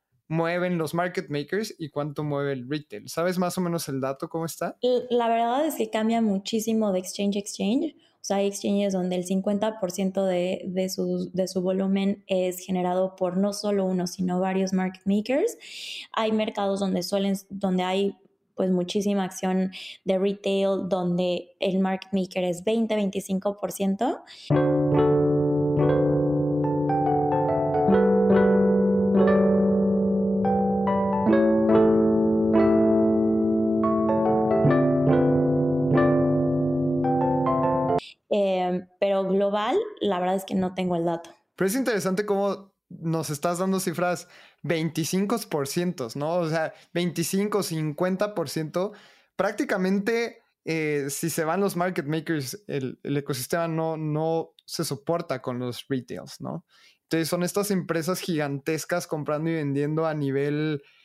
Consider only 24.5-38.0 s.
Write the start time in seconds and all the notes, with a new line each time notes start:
Already playing: D5
24.50 D3 D4
24.54 F#4 C5
24.92 D3 D4
24.96 F#4 A4
25.77 D3 D4
25.81 F#4 B4
25.89 C5
26.64 A5
26.89 G5
27.06 A4 F#5
27.32 C5 A5
27.49 E5
27.74 A4 F#5
27.88 G3 F#4
27.92 A4 B4
28.30 G3 F#4
28.34 A4 B4
29.15 G3 F#4
29.19 A4 C#5
29.27 D5
30.45 B4 G5
30.87 D5 B5
31.13 A5
31.26 A3 E4
31.30 G4 C#5
31.69 A3 E4
31.73 G4 A4
32.53 A3 E4
32.57 G4 E5
33.84 E5 C#6
34.09 C#5 A5
34.26 A4 F#5
34.51 G4 E5
34.64 D3 C4
34.69 F4 D5
35.07 D3 C4
35.11 F4 B4
35.91 D3 C4
35.95 F4 D5
37.04 B4 G5
37.21 C5 A5
37.46 E5 C6
37.63 C5 A5
37.89 A4 F5